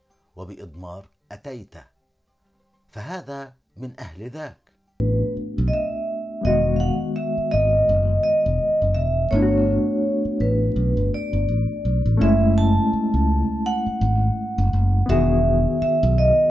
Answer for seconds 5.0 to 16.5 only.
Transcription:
5.00 5.22 A1 medium
5.00 6.39 A3 medium
5.00 6.40 B3 medium
5.00 6.41 D4 medium
5.00 6.42 F#4 medium
5.00 5.33 B4 medium
5.37 muted fingered electric bass stroke soft
5.58 5.70 B1 medium
5.68 5.73 D#5 medium
5.73 6.47 E5 medium
6.41 6.89 E1 medium
6.41 9.29 D#3 medium
6.41 6.50 G3 soft
6.41 9.28 B3 medium
6.41 6.76 D#5 medium
6.47 9.30 G#3 medium
6.47 9.30 F#4 medium
6.76 6.81 F5 medium
6.76 6.96 F#5 medium
7.16 7.53 E5 medium
7.38 muted fingered electric bass stroke soft
7.51 7.81 G#1 medium
7.51 8.20 D#5 medium
7.89 8.17 F#1 medium
8.23 8.98 D#5 medium
8.46 8.58 E1 medium
8.82 8.96 F#1 medium
8.95 9.25 E1 medium
8.95 9.33 E5 medium
9.31 9.77 G1 loud
9.31 12.16 A3 medium
9.31 12.17 B3 soft
9.31 12.18 D4 medium
9.31 10.43 C#5 medium
9.36 9.42 E4 medium
9.42 12.22 F#4 medium
10.25 muted fingered electric bass stroke soft
10.40 10.69 A1 medium
10.40 11.09 B4 medium
10.76 10.93 B1 medium
10.97 11.09 G1 medium
11.14 12.25 D5 medium
11.33 11.45 G1 medium
11.48 11.65 A1 medium
11.85 12.01 B1 medium
12.06 12.17 A1 medium
12.17 12.78 F#1 loud
12.17 15.03 A3 medium
12.17 15.04 C#4 medium
12.17 15.05 E4 medium
12.22 15.06 G#3 medium
12.22 12.58 E5 loud
12.58 13.68 A5 loud
12.93 muted fingered electric bass stroke soft
13.14 13.42 C#2 medium
13.66 15.14 F#5 loud
13.86 muted fingered electric bass stroke soft
14.01 14.29 G#1 medium
14.58 14.70 F#1 medium
14.73 15.01 F#1 medium
15.06 15.65 E1 loud
15.06 16.50 D#3 medium
15.06 16.50 B3 medium
15.06 16.50 F#4 medium
15.06 15.81 E5 loud
15.12 16.50 G#4 medium
15.82 16.18 E5 medium
15.82 muted fingered electric bass stroke soft
16.03 16.31 B1 loud
16.18 16.50 D#5 medium

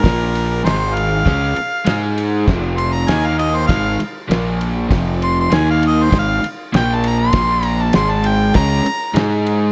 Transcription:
0.00 0.63 A#2 medium
0.00 0.64 F3 loud
0.00 0.63 A#4 loud
0.04 0.61 A#1 medium
0.04 0.64 A#3 loud
0.04 kick loud
0.04 snare loud
0.04 ride medium
0.35 ride medium
0.64 1.22 G#1 medium
0.64 1.24 G#2 medium
0.64 1.24 D#3 medium
0.64 1.25 G#3 loud
0.64 0.96 C5 medium
0.64 snare loud
0.64 ride medium
0.95 2.13 F5 loud
0.95 ride medium
1.25 1.54 C#2 medium
1.25 1.55 C#3 medium
1.25 1.55 G#3 loud
1.25 1.56 C#4 loud
1.25 kick loud
1.25 snare loud
1.25 ride medium
1.55 muted overdriven electric guitar stroke medium
1.55 muted fingered electric bass stroke soft
1.55 ride medium
1.85 2.44 G#2 medium
1.85 2.46 G#3 loud
1.85 2.47 D#4 loud
1.85 2.47 G#4 loud
1.85 snare loud
1.85 ride loud
2.18 ride medium
2.46 3.04 F1 medium
2.46 3.07 F2 medium
2.46 3.08 C3 loud
2.46 3.08 F3 loud
2.46 kick loud
2.46 snare loud
2.46 crash medium
2.77 2.94 C6 loud
2.77 ride medium
2.93 3.11 A#5 medium
3.08 3.65 D#2 medium
3.08 3.68 D#3 medium
3.08 3.69 A#3 medium
3.08 3.69 D#4 medium
3.08 3.27 G#5 loud
3.08 snare loud
3.08 ride loud
3.26 3.38 F5 medium
3.39 3.58 D#5 loud
3.39 ride medium
3.56 3.67 C5 loud
3.67 3.97 G#1 loud
3.67 3.98 G#2 medium
3.67 3.99 D#3 loud
3.67 3.99 G#3 loud
3.67 3.98 F5 loud
3.67 kick loud
3.67 snare loud
3.67 ride loud
4.00 muted overdriven electric guitar stroke medium
4.00 muted fingered electric bass stroke soft
4.00 ride medium
4.28 4.86 A#1 medium
4.28 4.89 A#2 medium
4.28 4.89 F3 loud
4.28 4.90 A#3 loud
4.28 ride medium
4.32 snare loud
4.61 ride medium
4.88 5.47 F1 medium
4.88 5.49 F2 loud
4.88 5.50 C3 loud
4.88 5.50 F3 loud
4.88 kick loud
4.88 snare loud
4.88 ride medium
5.22 5.36 C6 medium
5.22 ride medium
5.40 5.56 C6 medium
5.50 6.08 D#2 medium
5.50 6.10 D#3 medium
5.50 6.11 A#3 medium
5.50 6.11 D#4 loud
5.50 5.67 G#5 medium
5.50 snare loud
5.50 ride medium
5.70 5.83 F5 medium
5.83 ride medium
5.87 6.05 D#5 loud
6.03 6.14 C5 medium
6.09 6.40 G#1 loud
6.09 6.40 G#2 medium
6.09 6.41 D#3 loud
6.09 6.41 G#3 loud
6.09 kick loud
6.09 ride medium
6.14 snare loud
6.19 6.45 F5 loud
6.42 muted overdriven electric guitar stroke medium
6.42 muted fingered electric bass stroke soft
6.42 ride medium
6.73 7.30 A#1 medium
6.73 7.32 A#2 loud
6.73 7.33 F3 loud
6.73 7.33 A#3 loud
6.73 6.96 G5 loud
6.73 snare loud
6.73 ride medium
6.95 7.10 A5 loud
7.04 ride medium
7.09 7.18 A#5 medium
7.19 7.67 C6 loud
7.33 7.90 A#1 medium
7.33 7.93 A#2 loud
7.33 7.93 F3 loud
7.33 7.94 A#3 loud
7.33 kick loud
7.33 snare loud
7.33 ride loud
7.63 ride medium
7.67 7.84 A#5 loud
7.82 7.95 A5 medium
7.93 8.51 G#1 medium
7.93 8.54 G#2 medium
7.93 8.54 D#3 medium
7.93 8.55 G#3 loud
7.93 8.12 C6 loud
7.93 snare loud
7.93 ride loud
8.10 8.29 A5 loud
8.24 8.55 G5 loud
8.24 ride medium
8.54 8.83 C#2 medium
8.54 8.84 C#3 medium
8.54 8.84 G#3 loud
8.54 8.85 C#4 loud
8.54 9.13 A#5 loud
8.54 kick loud
8.54 snare loud
8.54 ride medium
8.85 muted fingered electric bass stroke soft
8.85 muted overdriven electric guitar stroke medium
8.85 ride medium
9.14 9.71 G#2 medium
9.14 9.71 G#3 medium
9.14 9.71 D#4 loud
9.14 9.71 G#4 loud
9.14 snare loud
9.14 ride loud
9.47 ride medium

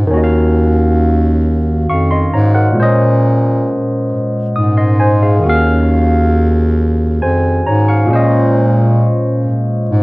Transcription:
0.00 0.14 G#2 medium
0.07 2.71 D#3 medium
0.07 2.73 C#4 medium
0.12 1.85 D#2 loud
0.12 2.74 F#4 medium
0.17 0.20 D#5 medium
0.24 1.48 F5 medium
1.89 2.29 F2 medium
1.89 2.10 F5 medium
1.89 2.10 C#6 medium
2.11 2.32 D#5 medium
2.11 2.31 C6 medium
2.34 2.73 G#2 loud
2.34 2.54 C#5 soft
2.34 2.54 A#5 medium
2.55 2.97 A#4 medium
2.55 2.97 F#5 medium
2.72 5.37 A#2 medium
2.72 5.38 G#3 medium
2.77 3.80 A#2 loud
2.77 2.83 C4 medium
2.77 4.52 C5 medium
2.83 5.42 C#4 medium
2.83 4.54 D#5 medium
4.12 4.20 G#2 soft
4.56 5.47 G#2 medium
4.56 4.76 D#6 medium
4.77 4.98 D#5 medium
4.77 4.98 C6 medium
5.00 5.21 C5 medium
5.00 5.20 G#5 medium
5.23 5.64 G#4 medium
5.23 5.48 F5 medium
5.39 8.04 D#3 medium
5.39 8.06 C#4 medium
5.46 7.18 D#2 loud
5.46 8.07 F#4 medium
5.46 7.21 F5 medium
7.22 7.62 F2 medium
7.22 7.64 C5 medium
7.22 7.64 G#5 medium
7.66 8.07 G#2 loud
7.66 7.87 C#5 medium
7.66 7.87 A#5 medium
7.88 8.31 F5 medium
7.88 8.30 C#6 medium
8.05 10.03 A#2 medium
8.05 10.03 G#3 medium
8.11 9.13 A#2 loud
8.11 10.03 C#4 medium
8.11 10.03 C5 medium
8.16 10.03 D#5 medium
9.45 9.53 G#2 soft
9.90 10.03 G#2 loud

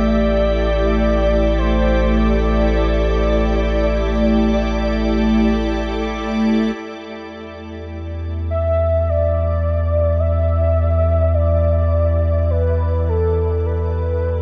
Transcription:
0.00 6.72 A1 medium
0.00 6.76 A3 medium
0.00 14.41 E4 medium
0.00 14.41 G4 medium
0.00 14.41 A4 medium
0.00 0.56 D5 medium
0.00 1.60 D5 loud
0.57 14.41 D5 medium
1.58 2.18 C5 medium
2.17 5.62 D5 medium
6.78 14.41 E2 medium
6.78 14.41 E3 medium
8.50 9.10 E5 loud
9.09 10.21 D5 loud
10.20 11.36 E5 loud
11.34 12.52 D5 loud
12.51 13.10 B4 loud
13.09 13.65 A4 medium
13.66 14.41 B4 medium

